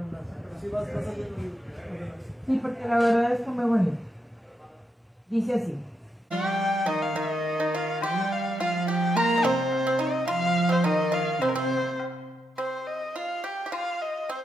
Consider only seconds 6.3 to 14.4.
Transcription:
6.30 cello G3, pipa G4, erhu G5
6.86 cello D#3, pipa D#4, erhu D#5
7.02 erhu F5
7.15 cello D#3, pipa D#4, erhu D#5
7.60 pipa D#4
7.74 pipa F4, erhu F5
8.02 cello G3, pipa G4, erhu G5, high woodblock
8.32 erhu F5
8.60 cello F3, pipa F4, erhu F5, low woodblock
8.88 pipa G4, erhu G5
9.16 cello A#3, pipa A#4, erhu A#5, high woodblock
9.38 pipa D#4
9.44 cello C3, pipa C4, erhu C5
9.72 low woodblock
9.87 pipa C4
9.99 pipa D#4, erhu D#5
10.28 cello F3, pipa F4, erhu F5, high woodblock
10.69 pipa C4, erhu C5
10.84 cello D#3, pipa D#4, erhu D#5, low woodblock
11.12 pipa F4, erhu F5
11.42 cello C3, pipa C4, erhu C5, high woodblock
11.49 erhu A#4
11.55 cello C3, pipa C4, erhu C5
11.81 pipa A#3
11.99 high woodblock, low woodblock
12.58 pipa C4, erhu C5, high woodblock
12.87 erhu D#5
13.16 pipa F4, erhu F5
13.44 pipa G4, erhu G5
13.66 pipa G4
13.72 pipa F4, erhu F5, high woodblock
14.02 erhu D#5
14.29 pipa C4, erhu C5

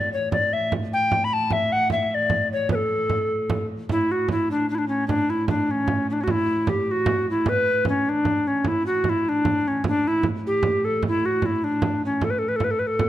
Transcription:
Already playing: viola da gamba A2, recorder D5
0.13 recorder C#5
0.32 recorder D5, frame drum
0.53 recorder E5, frame drum
0.72 frame drum
0.92 recorder G5, frame drum
1.12 frame drum
1.24 recorder B5
1.33 recorder A5
1.50 recorder E5, frame drum
1.70 recorder F#5, frame drum
1.90 recorder E5, frame drum
2.03 recorder E5
2.10 recorder E5, frame drum
2.15 recorder D5
2.30 frame drum
2.53 recorder C#5
2.69 recorder B4, frame drum
2.75 recorder A4
3.09 frame drum
3.50 frame drum
3.89 viola da gamba A2, recorder E4, frame drum
4.08 recorder F#4, frame drum
4.28 recorder E4, frame drum
4.50 recorder D4, frame drum
4.70 recorder D4
4.75 recorder D4 E4
4.88 recorder C#4
5.08 recorder D4, frame drum
5.29 recorder E4, frame drum
5.48 recorder D4, frame drum
5.67 recorder C#4, frame drum
5.88 frame drum
6.10 recorder C#4 D4
6.21 recorder C#4 F#4
6.27 recorder E4, frame drum
6.47 frame drum
6.67 recorder G4, frame drum
6.86 frame drum
6.91 recorder F#4
7.06 frame drum
7.30 recorder E4
7.46 recorder B4, frame drum
7.66 frame drum
7.85 recorder C#4, frame drum
8.05 recorder D4, frame drum
8.25 frame drum
8.47 recorder C#4
8.64 viola da gamba A2, recorder E4, frame drum
8.84 recorder F#4, frame drum
9.04 frame drum
9.09 recorder E4
9.25 frame drum
9.29 recorder D4
9.45 frame drum
9.68 recorder C#4
9.84 recorder D4, frame drum
10.04 recorder E4, frame drum
10.23 frame drum
10.43 recorder G4, frame drum
10.63 frame drum
10.85 recorder A4
11.03 frame drum
11.08 recorder E4
11.23 recorder F#4, frame drum
11.42 recorder E4, frame drum
11.62 recorder D4, frame drum
11.82 frame drum
12.05 recorder C#4
12.21 recorder A4, frame drum
12.30 recorder B4
12.39 recorder A4, frame drum
12.48 recorder B4
12.56 recorder A4
12.60 frame drum
12.64 recorder B4
12.71 recorder A4
12.79 recorder B4, frame drum
12.87 recorder A4
12.99 frame drum

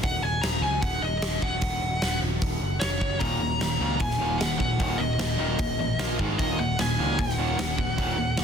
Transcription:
0.03 picked electric bass D#1, lead electric guitar F#5, kick, open hi-hat
0.22 picked electric bass D#1, lead electric guitar G#5
0.42 picked electric bass D#1, lead electric guitar A#5, snare, open hi-hat
0.61 picked electric bass C#2, lead electric guitar G#5
0.81 lead electric guitar F#5, kick, open hi-hat
1.01 picked electric bass D#1, lead electric guitar D#5
1.21 picked electric bass D#1, snare, open hi-hat
1.42 picked electric bass D#1, lead electric guitar F#5, kick
1.61 picked electric bass D#1, kick, open hi-hat
1.82 picked electric bass D#1
2.02 picked electric bass D#1, snare, open hi-hat
2.21 picked electric bass D#1
2.42 picked electric bass D#1, kick, open hi-hat
2.62 picked electric bass F#1
2.80 picked electric bass F1, lead electric guitar C#5, snare, open hi-hat
3.01 picked electric bass F#1, kick
3.19 picked electric bass D#1, overdriven electric guitar D#2 A#2 D#3, lead electric guitar A#5, kick, open hi-hat
3.40 picked electric bass D#1, overdriven electric guitar D#2 A#2
3.59 picked electric bass D#1, overdriven electric guitar D#2 A#2, snare, open hi-hat
3.79 picked electric bass C#2, overdriven electric guitar D#2 A#2 D#3
3.99 overdriven electric guitar D#2 A#2, lead electric guitar G#5, kick, open hi-hat
4.11 snare
4.19 picked electric bass D#1, overdriven electric guitar D#2 A#2 D#3
4.38 picked electric bass D#1, overdriven electric guitar D#2 A#2, lead electric guitar F#5, snare, open hi-hat
4.59 picked electric bass D#1, overdriven electric guitar D#2 A#2, lead electric guitar F#5, kick
4.79 picked electric bass D#1, overdriven electric guitar D#2 A#2 D#3, kick, open hi-hat
4.98 picked electric bass D#1, overdriven electric guitar D#2 A#2, lead electric guitar D#5
5.19 picked electric bass D#1, overdriven electric guitar D#2 A#2, snare, open hi-hat
5.38 picked electric bass D#1, overdriven electric guitar D#2 A#2 D#3
5.59 overdriven electric guitar D#2 A#2, kick, open hi-hat
5.79 picked electric bass A1, overdriven electric guitar D#2 A#2
5.99 picked electric bass A#1, overdriven electric guitar A#2 F3 A#3, snare, open hi-hat
6.19 picked electric bass G#1, overdriven electric guitar G#2 D#3 G#3, kick
6.39 picked electric bass D#1, overdriven electric guitar D#2 A#2 D#3, lead electric guitar D#5, kick, open hi-hat
6.59 picked electric bass D#1, overdriven electric guitar D#2 A#2, lead electric guitar F#5
6.79 picked electric bass D#1, overdriven electric guitar D#2 A#2, lead electric guitar G#5, snare, open hi-hat
6.99 picked electric bass C#2, overdriven electric guitar D#2 A#2 D#3
7.19 picked electric bass D#1, overdriven electric guitar D#2 A#2, lead electric guitar F#5, kick, open hi-hat
7.29 snare
7.38 picked electric bass D#1, overdriven electric guitar D#2 A#2 D#3
7.58 picked electric bass D#1, overdriven electric guitar D#2 A#2, snare, open hi-hat
7.78 picked electric bass D#1, overdriven electric guitar D#2 A#2, kick
7.98 picked electric bass D#1, overdriven electric guitar D#2 A#2 D#3, kick, open hi-hat
8.18 picked electric bass D#1, overdriven electric guitar D#2 A#2
8.37 picked electric bass D#1, overdriven electric guitar D#2 A#2, snare, open hi-hat

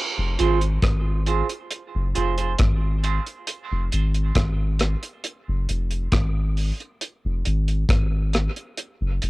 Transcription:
0.18 sub bass F1
0.39 sub bass G#1, clean electric guitar F4 G#4 C5, closed hi-hat
0.61 closed hi-hat
0.82 sub bass G#1, kick, cross-stick, closed hi-hat
1.26 clean electric guitar F4 G#4 C5, closed hi-hat
1.49 muted clean electric guitar stroke, closed hi-hat
1.71 closed hi-hat
1.95 sub bass F#1
2.15 sub bass F1, clean electric guitar F4 G#4 C5, closed hi-hat
2.38 clean electric guitar F4 G#4 C5, closed hi-hat
2.58 sub bass G#1, kick, cross-stick, closed hi-hat
3.03 clean electric guitar F4 G#4 C5, closed hi-hat
3.26 closed hi-hat
3.47 closed hi-hat
3.71 sub bass F1
3.92 sub bass G#1, clean electric guitar F4 G#4 C5, closed hi-hat
4.14 closed hi-hat
4.35 sub bass G#1, kick, cross-stick, closed hi-hat
4.79 cross-stick, closed hi-hat
5.03 closed hi-hat
5.24 closed hi-hat
5.48 sub bass F#1
5.69 sub bass F1, closed hi-hat
5.91 closed hi-hat
6.12 sub bass G#1, kick, cross-stick, closed hi-hat
6.57 open hi-hat
6.80 closed hi-hat
7.01 closed hi-hat
7.25 sub bass F1
7.45 sub bass G#1, closed hi-hat
7.68 closed hi-hat
7.89 sub bass G#1, kick, cross-stick, closed hi-hat
8.33 cross-stick, closed hi-hat
8.56 closed hi-hat
8.77 closed hi-hat
9.01 sub bass F#1
9.22 sub bass F1, closed hi-hat

